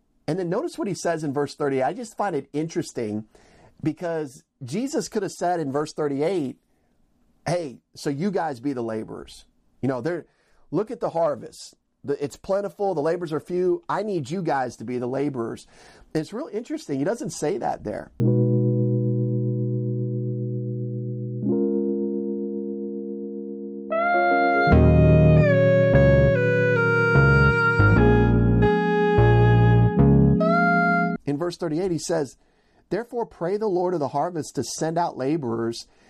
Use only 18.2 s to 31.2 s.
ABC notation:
X:1
M:4/4
L:1/16
Q:"Swing 16ths" 1/4=74
K:Ebm
V:1 name="Alto saxophone"
z16 | z12 f4 | e3 d3 d2 c2 B6 | A2 z A8 z f4 |]
V:2 name="Tine electric piano"
z16 | z12 e [Fd] [DB] A- | A z12 z3 | z16 |]
V:3 name="Tine electric piano"
[C,A,EGc]16 | [A,DFB]12 z4 | [B,,E,G,DG]16 | [F,A,B,DA]8- [F,A,B,DA]2 [F,A,B,DA]6 |]
V:4 name="Analog synth bass" clef=bass
z16 | z16 | E,,4 z2 D,,2 z4 D,,2 z A,,, | B,,,4 z2 B,,,4 D,,2 z4 |]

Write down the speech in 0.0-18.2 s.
And then notice what he says in verse 38. I just find it interesting because Jesus could have said in verse 38, Hey, so you guys be the laborers. You know, they're, Look at the harvest. it's plentiful. The laborers are few. I need you guys to be the laborers. it's real interesting. He doesn't say that there.